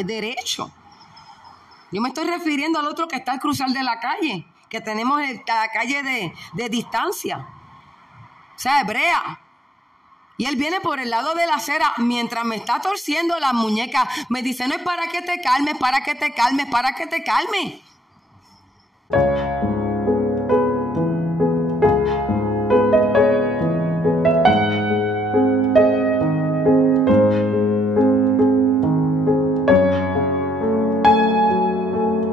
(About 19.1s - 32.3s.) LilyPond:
<<
  \new Staff \with { instrumentName = "Upright piano" } { \time 6/8 \key cis \minor \tempo 4. = 46 cis''4. b'4. | gis'4 b'16 dis''16 cis''4~ cis''16 e''16 | fis''4. dis''4. | bis'4 r2 |
cis''4. gis''4. | }
  \new Staff \with { instrumentName = "Upright piano" } { \time 6/8 \key cis \minor cis,8 gis,8 <b gis'>8 <b gis'>8 e8 <b gis'>8 | cis,8 gis,8 <b gis'>8 <b gis'>8 e8 <b gis'>8 | gis,8 gis8 <bis gis'>8 <bis gis'>8 dis8 <bis gis'>8 | gis,8 gis8 <bis gis'>8 <bis gis'>8 dis8 <bis gis'>8 |
fis,8 cis8 <a a'>8 <a a'>8 fis8 <a a'>8 | }
>>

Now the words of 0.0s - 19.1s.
derecho. Yo me estoy refiriendo al otro que está al cruzar de la calle, que tenemos la calle de, de distancia. O sea, hebrea. Y él viene por el lado de la acera mientras me está torciendo la muñeca. Me dice, no es para que te calmes, para que te calmes, para que te calmes.